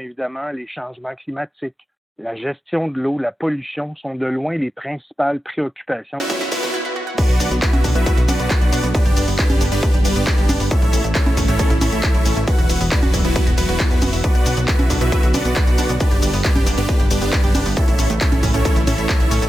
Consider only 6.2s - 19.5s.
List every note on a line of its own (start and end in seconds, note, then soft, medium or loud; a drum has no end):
6.20 6.71 E3 medium
6.20 6.73 F#3 medium
6.20 6.73 B3 medium
6.20 6.42 C#4 medium
6.20 6.42 E4 medium
6.20 6.42 F#4 medium
6.20 6.73 F#4 medium
6.20 6.42 C#5 loud
6.20 riser medium
6.30 6.33 E5 loud
6.30 kick loud
6.30 snare loud
6.30 closed hi-hat medium
6.30 shaker soft
6.41 6.50 E1 medium
6.41 6.46 B4 medium
6.41 snare medium
6.41 closed hi-hat soft
6.41 shaker soft
6.52 6.61 E1 loud
6.52 6.74 B3 medium
6.52 6.74 E4 medium
6.52 6.60 E4 medium
6.52 6.74 F#4 medium
6.52 6.74 B4 loud
6.52 kick medium
6.52 snare loud
6.52 open hi-hat loud
6.52 shaker medium
6.63 6.72 E1 medium
6.63 6.71 F#4 medium
6.63 snare medium
6.63 closed hi-hat soft
6.63 shaker soft
6.74 6.79 E4 loud
6.85 6.90 B4 medium
6.96 7.01 F#4 medium
7.07 7.15 F#5 medium
7.18 10.67 D3 medium
7.18 8.93 F#3 medium
7.18 10.67 B3 medium
7.18 8.93 F#4 medium
7.18 7.49 F#4 medium
7.18 7.23 B4 medium
7.18 7.49 B4 medium
7.18 7.49 D5 medium
7.18 7.49 F#5 loud
7.18 kick loud
7.18 closed hi-hat medium
7.18 crash loud
7.18 shaker soft
7.29 7.38 B1 medium
7.29 7.34 F#4 medium
7.29 closed hi-hat soft
7.29 shaker soft
7.40 7.49 B1 medium
7.40 7.45 D4 medium
7.40 open hi-hat loud
7.40 shaker medium
7.51 7.60 B1 medium
7.51 7.59 B3 medium
7.51 closed hi-hat soft
7.51 shaker soft
7.62 7.86 E4 medium
7.62 7.86 F#4 medium
7.62 7.67 B4 medium
7.62 7.86 B4 medium
7.62 7.86 E5 loud
7.62 kick loud
7.62 clap loud
7.62 closed hi-hat medium
7.62 shaker soft
7.73 7.82 B1 medium
7.73 7.78 F#4 loud
7.73 closed hi-hat soft
7.73 high conga medium
7.73 shaker soft
7.84 7.94 B1 loud
7.84 7.92 D4 loud
7.84 kick medium
7.84 open hi-hat loud
7.84 shaker medium
7.95 8.05 B1 loud
7.95 7.98 B3 medium
7.95 8.19 E4 medium
7.95 8.19 F#4 medium
7.95 8.19 B4 medium
7.95 8.19 E5 loud
7.95 closed hi-hat soft
7.95 shaker soft
8.06 8.11 B4 medium
8.06 kick loud
8.06 closed hi-hat medium
8.06 shaker soft
8.17 8.27 B1 medium
8.17 8.22 F#4 medium
8.17 closed hi-hat soft
8.17 shaker soft
8.28 8.38 B1 loud
8.28 8.34 D4 medium
8.28 8.86 F#4 medium
8.28 8.86 B4 medium
8.28 8.86 D5 medium
8.28 8.86 F#5 loud
8.28 open hi-hat loud
8.28 high conga medium
8.28 shaker medium
8.39 8.49 B1 medium
8.39 8.47 B3 medium
8.39 closed hi-hat soft
8.39 shaker soft
8.50 8.56 B4 medium
8.50 kick loud
8.50 clap loud
8.50 closed hi-hat medium
8.50 shaker soft
8.61 8.71 B1 medium
8.61 8.67 F#4 loud
8.61 closed hi-hat soft
8.61 shaker soft
8.72 8.82 B1 medium
8.72 8.80 D4 loud
8.72 open hi-hat loud
8.72 shaker medium
8.83 8.93 B1 medium
8.83 8.87 B3 medium
8.83 closed hi-hat soft
8.83 shaker soft
8.94 10.69 G3 medium
8.94 9.26 D4 medium
8.94 9.26 G4 medium
8.94 10.69 G4 medium
8.94 9.26 B4 medium
8.94 9.00 B4 medium
8.94 9.26 D5 loud
8.94 kick loud
8.94 closed hi-hat medium
8.94 shaker soft
9.06 9.15 G1 medium
9.06 9.11 G4 medium
9.06 closed hi-hat soft
9.06 shaker soft
9.17 9.26 G1 medium
9.17 9.22 D4 medium
9.17 open hi-hat loud
9.17 shaker medium
9.28 9.37 G1 medium
9.28 9.35 B3 medium
9.28 open hi-hat medium
9.28 shaker soft
9.39 9.62 D4 medium
9.39 9.62 G4 medium
9.39 9.62 B4 medium
9.39 9.44 B4 medium
9.39 9.62 D5 loud
9.39 kick loud
9.39 clap loud
9.39 closed hi-hat medium
9.39 shaker soft
9.50 9.59 G1 medium
9.50 9.55 G4 loud
9.50 closed hi-hat soft
9.50 high conga medium
9.50 shaker soft
9.61 9.70 G1 loud
9.61 9.68 D4 loud
9.61 open hi-hat loud
9.61 shaker medium
9.72 9.81 G1 medium
9.72 9.75 B3 medium
9.72 9.95 D4 medium
9.72 9.95 G4 medium
9.72 9.95 B4 medium
9.72 9.95 D5 loud
9.72 closed hi-hat soft
9.72 shaker soft
9.83 9.88 B4 medium
9.83 kick loud
9.83 closed hi-hat medium
9.83 shaker soft
9.94 10.03 G1 medium
9.94 9.99 G4 medium
9.94 closed hi-hat soft
9.94 shaker soft
10.05 10.14 G1 loud
10.05 10.62 D4 medium
10.05 10.10 D4 medium
10.05 10.62 G4 medium
10.05 10.62 B4 medium
10.05 10.62 D5 medium
10.05 open hi-hat loud
10.05 shaker medium
10.16 10.25 G1 medium
10.16 10.24 B3 medium
10.16 closed hi-hat soft
10.16 shaker soft
10.27 10.32 B4 medium
10.27 kick loud
10.27 clap loud
10.27 closed hi-hat medium
10.27 shaker soft
10.38 10.47 G1 medium
10.38 10.43 G4 medium
10.38 closed hi-hat soft
10.38 shaker soft
10.49 10.58 G1 loud
10.49 10.57 D4 loud
10.49 open hi-hat loud
10.49 high conga medium
10.49 shaker medium
10.60 10.69 G1 medium
10.60 10.63 B3 medium
10.60 open hi-hat medium
10.60 shaker soft
10.71 12.46 C#3 medium
10.71 14.20 E3 medium
10.71 12.46 A3 medium
10.71 11.02 E4 medium
10.71 12.46 E4 medium
10.71 11.02 A4 medium
10.71 10.76 A4 medium
10.71 11.02 C#5 medium
10.71 11.02 E5 loud
10.71 kick loud
10.71 closed hi-hat medium
10.71 shaker soft
10.82 10.91 A1 medium
10.82 10.87 E4 medium
10.82 closed hi-hat soft
10.82 shaker soft
10.93 11.02 A1 loud
10.93 10.98 C#4 medium
10.93 open hi-hat loud
10.93 shaker medium
11.04 11.13 A1 medium
11.04 11.12 A3 medium
11.04 closed hi-hat soft
11.04 shaker soft
11.15 11.38 C#4 medium
11.15 11.38 E4 medium
11.15 11.20 A4 medium
11.15 11.38 A4 medium
11.15 11.38 C#5 loud
11.15 kick loud
11.15 clap loud
11.15 closed hi-hat medium
11.15 shaker soft
11.26 11.36 A1 medium
11.26 11.31 E4 loud
11.26 closed hi-hat soft
11.26 high conga medium
11.26 shaker soft
11.37 11.47 A1 loud
11.37 11.45 C#4 loud
11.37 kick medium
11.37 open hi-hat loud
11.37 shaker medium
11.48 11.58 A1 medium
11.48 11.51 A3 medium
11.48 11.72 C#4 medium
11.48 11.72 E4 medium
11.48 11.72 A4 medium
11.48 11.72 C#5 medium
11.48 closed hi-hat soft
11.48 shaker soft
11.59 11.64 A4 medium
11.59 kick loud
11.59 closed hi-hat medium
11.59 shaker soft
11.70 11.80 A1 medium
11.70 11.75 E4 medium
11.70 closed hi-hat soft
11.70 shaker soft
11.81 11.91 A1 loud
11.81 11.86 C#4 medium
11.81 12.39 E4 medium
11.81 12.39 A4 medium
11.81 12.39 C#5 medium
11.81 12.39 E5 loud
11.81 open hi-hat loud
11.81 high conga medium
11.81 shaker medium
11.92 12.02 A1 medium
11.92 12.00 A3 medium
11.92 closed hi-hat soft
11.92 shaker soft
12.03 12.08 A4 medium
12.03 kick loud
12.03 clap loud
12.03 closed hi-hat medium
12.03 shaker soft
12.14 12.24 A1 medium
12.14 12.20 E4 loud
12.14 closed hi-hat soft
12.14 shaker soft
12.25 12.35 A1 medium
12.25 12.33 C#4 loud
12.25 open hi-hat loud
12.25 shaker medium
12.36 12.46 A1 medium
12.36 12.40 A3 medium
12.36 closed hi-hat soft
12.36 shaker soft
12.47 15.97 F#3 medium
12.47 17.73 B3 medium
12.47 15.97 F#4 medium
12.47 12.79 F#4 medium
12.47 12.79 B4 medium
12.47 12.53 B4 medium
12.47 12.79 F#5 loud
12.47 kick loud
12.47 closed hi-hat medium
12.47 shaker soft
12.58 12.68 E1 medium
12.58 12.64 F#4 medium
12.58 closed hi-hat soft
12.58 shaker soft
12.69 12.79 E1 medium
12.69 12.75 E4 medium
12.69 open hi-hat loud
12.69 shaker medium
12.81 12.90 E1 medium
12.81 12.88 B3 medium
12.81 open hi-hat medium
12.81 shaker soft
12.91 13.15 D4 medium
12.91 13.15 F#4 medium
12.91 13.15 B4 medium
12.91 12.97 B4 medium
12.91 13.15 D5 loud
12.91 kick loud
12.91 clap loud
12.91 closed hi-hat medium
12.91 shaker soft
13.03 13.12 E1 medium
13.03 13.08 F#4 loud
13.03 closed hi-hat soft
13.03 high conga medium
13.03 shaker soft
13.13 13.23 E1 loud
13.13 13.21 E4 loud
13.13 kick medium
13.13 open hi-hat loud
13.13 shaker medium
13.25 13.34 E1 medium
13.25 13.48 B3 medium
13.25 13.28 B3 medium
13.25 13.48 E4 medium
13.25 13.48 F#4 medium
13.25 13.48 B4 medium
13.25 closed hi-hat soft
13.25 shaker soft
13.36 13.41 B4 medium
13.36 kick loud
13.36 closed hi-hat medium
13.36 shaker soft
13.47 13.56 E1 medium
13.47 13.52 F#4 medium
13.47 closed hi-hat soft
13.47 shaker soft
13.58 13.67 E1 loud
13.58 14.15 B3 medium
13.58 14.15 E4 medium
13.58 14.15 F#4 medium
13.58 14.15 B4 loud
13.58 13.65 B4 medium
13.58 open hi-hat loud
13.58 shaker medium
13.69 13.78 E1 medium
13.69 13.76 F#4 loud
13.69 closed hi-hat soft
13.69 shaker soft
13.80 13.85 E4 medium
13.80 kick loud
13.80 clap loud
13.80 closed hi-hat medium
13.80 shaker soft
13.91 14.00 E2 medium
13.91 13.94 B4 medium
13.91 closed hi-hat soft
13.91 shaker soft
14.02 14.11 F#1 loud
14.02 14.07 B3 medium
14.02 open hi-hat loud
14.02 high conga medium
14.02 shaker medium
14.13 14.22 E1 medium
14.13 14.16 E5 loud
14.13 open hi-hat medium
14.13 shaker soft
14.24 17.73 D3 medium
14.24 14.55 F#4 medium
14.24 14.55 B4 medium
14.24 14.29 B4 medium
14.24 14.55 D5 medium
14.24 14.55 F#5 loud
14.24 kick loud
14.24 closed hi-hat medium
14.24 shaker soft
14.35 14.44 B1 medium
14.35 14.40 F#4 medium
14.35 closed hi-hat soft
14.35 shaker soft
14.46 14.55 B1 loud
14.46 14.51 D4 medium
14.46 open hi-hat loud
14.46 shaker medium
14.57 14.66 B1 medium
14.57 14.65 B3 medium
14.57 closed hi-hat soft
14.57 shaker soft
14.68 14.91 E4 medium
14.68 14.91 F#4 medium
14.68 14.73 B4 medium
14.68 14.91 B4 medium
14.68 14.91 E5 loud
14.68 kick loud
14.68 clap loud
14.68 closed hi-hat medium
14.68 shaker soft
14.79 14.88 B1 medium
14.79 14.84 F#4 loud
14.79 closed hi-hat soft
14.79 high conga medium
14.79 shaker soft
14.90 14.99 B1 loud
14.90 14.98 D4 loud
14.90 kick medium
14.90 open hi-hat loud
14.90 shaker medium
15.01 15.10 B1 medium
15.01 15.04 B3 medium
15.01 15.24 E4 medium
15.01 15.24 F#4 medium
15.01 15.24 B4 medium
15.01 15.24 E5 loud
15.01 closed hi-hat soft
15.01 shaker soft
15.12 15.17 B4 medium
15.12 kick loud
15.12 closed hi-hat medium
15.12 shaker soft
15.23 15.32 B1 medium
15.23 15.28 F#4 medium
15.23 closed hi-hat soft
15.23 shaker soft
15.34 15.43 B1 loud
15.34 15.39 D4 medium
15.34 15.92 F#4 medium
15.34 15.92 B4 medium
15.34 15.92 D5 medium
15.34 15.92 F#5 loud
15.34 open hi-hat loud
15.34 high conga medium
15.34 shaker medium
15.45 15.54 B1 medium
15.45 15.53 B3 medium
15.45 closed hi-hat soft
15.45 shaker soft
15.56 15.61 B4 medium
15.56 kick loud
15.56 clap loud
15.56 closed hi-hat medium
15.56 shaker soft
15.67 15.77 B1 medium
15.67 15.73 F#4 loud
15.67 closed hi-hat soft
15.67 shaker soft
15.78 15.88 B1 loud
15.78 15.86 D4 loud
15.78 open hi-hat loud
15.78 shaker medium
15.89 15.99 B1 medium
15.89 15.92 B3 medium
15.89 closed hi-hat soft
15.89 shaker soft
16.00 17.75 G3 medium
16.00 16.32 D4 medium
16.00 16.32 G4 medium
16.00 17.75 G4 medium
16.00 16.06 B4 medium
16.00 16.32 B4 medium
16.00 16.32 D5 loud
16.00 kick loud
16.00 closed hi-hat medium
16.00 shaker soft
16.11 16.21 G1 medium
16.11 16.17 G4 medium
16.11 closed hi-hat soft
16.11 shaker soft
16.22 16.32 G1 loud
16.22 16.28 D4 medium
16.22 open hi-hat loud
16.22 shaker medium
16.33 16.43 G1 medium
16.33 16.41 B3 medium
16.33 open hi-hat medium
16.33 shaker soft
16.44 16.68 D4 medium
16.44 16.68 G4 medium
16.44 16.50 B4 medium
16.44 16.68 B4 medium
16.44 16.68 D5 loud
16.44 kick loud
16.44 clap loud
16.44 closed hi-hat medium
16.44 shaker soft
16.56 16.65 G1 medium
16.56 16.61 G4 loud
16.56 closed hi-hat soft
16.56 high conga medium
16.56 shaker soft
16.66 16.76 G1 loud
16.66 16.74 D4 loud
16.66 open hi-hat loud
16.66 shaker medium
16.78 16.87 G1 loud
16.78 16.81 B3 medium
16.78 17.01 D4 medium
16.78 17.01 G4 medium
16.78 17.01 B4 medium
16.78 17.01 D5 medium
16.78 closed hi-hat soft
16.78 shaker soft
16.89 16.94 B4 medium
16.89 kick loud
16.89 closed hi-hat medium
16.89 shaker soft
17.00 17.09 G1 medium
17.00 17.05 G4 medium
17.00 closed hi-hat soft
17.00 shaker soft
17.11 17.20 G1 medium
17.11 17.68 D4 medium
17.11 17.16 D4 medium
17.11 17.68 G4 medium
17.11 17.68 B4 medium
17.11 17.68 D5 loud
17.11 open hi-hat loud
17.11 shaker medium
17.22 17.31 G1 medium
17.22 17.29 B3 medium
17.22 closed hi-hat soft
17.22 shaker soft
17.33 17.38 B4 medium
17.33 kick loud
17.33 clap loud
17.33 closed hi-hat medium
17.33 shaker soft
17.44 17.53 G1 medium
17.44 17.49 G4 loud
17.44 closed hi-hat soft
17.44 shaker soft
17.55 17.64 G1 medium
17.55 17.62 D4 loud
17.55 open hi-hat loud
17.55 high conga medium
17.55 shaker medium
17.66 17.75 G1 loud
17.66 17.69 B3 medium
17.66 open hi-hat medium
17.66 shaker soft
17.77 19.48 C#3 medium
17.77 19.48 E3 medium
17.77 19.48 A3 medium
17.77 19.48 E4 medium
17.77 18.08 E4 medium
17.77 17.82 A4 medium
17.77 18.08 A4 medium
17.77 18.08 C#5 medium
17.77 18.08 E5 loud
17.77 kick loud
17.77 closed hi-hat medium
17.77 shaker soft
17.88 17.97 A1 medium
17.88 17.93 E4 medium
17.88 closed hi-hat soft
17.88 shaker soft
17.99 18.08 A1 medium
17.99 18.04 C#4 medium
17.99 open hi-hat loud
17.99 shaker medium
18.10 18.19 A1 medium
18.10 18.18 A3 medium
18.10 closed hi-hat soft
18.10 shaker soft
18.21 18.44 C#4 medium
18.21 18.44 E4 medium
18.21 18.26 A4 medium
18.21 18.44 A4 medium
18.21 18.44 C#5 loud
18.21 kick loud
18.21 clap loud
18.21 closed hi-hat medium
18.21 shaker soft
18.32 18.41 A1 medium
18.32 18.37 E4 loud
18.32 closed hi-hat soft
18.32 high conga medium
18.32 shaker soft
18.43 18.52 A1 loud
18.43 18.51 C#4 loud
18.43 kick medium
18.43 open hi-hat loud
18.43 shaker medium
18.54 18.63 A1 loud
18.54 18.57 A3 medium
18.54 18.77 C#4 medium
18.54 18.77 E4 medium
18.54 18.77 A4 medium
18.54 18.77 C#5 loud
18.54 closed hi-hat soft
18.54 shaker soft
18.65 18.70 A4 medium
18.65 kick loud
18.65 closed hi-hat medium
18.65 shaker soft
18.76 18.85 A1 medium
18.76 18.81 E4 medium
18.76 closed hi-hat soft
18.76 shaker soft
18.87 18.96 A1 loud
18.87 18.92 C#4 medium
18.87 19.44 E4 medium
18.87 19.44 A4 medium
18.87 19.44 C#5 medium
18.87 19.44 E5 medium
18.87 open hi-hat loud
18.87 high conga medium
18.87 shaker medium
18.98 19.07 A1 medium
18.98 19.06 A3 medium
18.98 closed hi-hat soft
18.98 shaker soft
19.09 19.14 A4 medium
19.09 kick loud
19.09 clap loud
19.09 closed hi-hat medium
19.09 shaker soft
19.20 19.30 A1 medium
19.20 19.25 E4 loud
19.20 closed hi-hat soft
19.20 shaker soft
19.31 19.41 A1 loud
19.31 19.39 C#4 loud
19.31 open hi-hat loud
19.31 shaker medium
19.42 19.48 A1 medium
19.42 19.45 A3 medium
19.42 closed hi-hat soft
19.42 shaker soft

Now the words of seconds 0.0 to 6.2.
évidemment, les changements climatiques, la gestion de l'eau, la pollution sont de loin les principales préoccupations